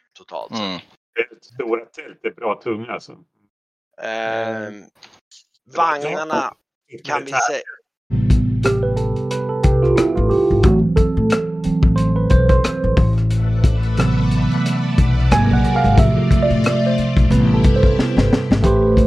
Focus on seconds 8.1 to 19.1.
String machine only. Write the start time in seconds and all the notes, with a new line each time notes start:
13.29 A3 A4 B4 D5 E5 F#5
15.31 G#3 F#4 A#4
15.98 A3 F4 D5
17.31 E4 G4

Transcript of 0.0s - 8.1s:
totalt. Mm. Det stora tält är bra tunga alltså. Ehm, vagnarna kan vi säga.